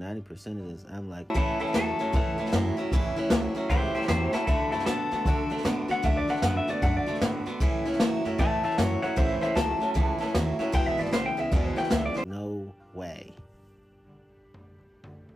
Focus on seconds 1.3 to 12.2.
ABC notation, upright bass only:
X:1
M:4/4
L:1/8
Q:"Swing" 1/4=153
K:A
V:1 name="Upright bass" clef=bass
z C,, E,, F,, A,, z F,, z | A,,, z C,, z C,, z E,, z | D,, F,, A,, B,, D, z B,, z | D,, z F,, z F,, z A,, z |
z C,, E,, F,, A,, z F,, z | A,,, z C,, z C,, z ^D,, z | E,,, G,,, B,,, C,, E,, z C,, z |]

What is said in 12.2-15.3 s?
no way.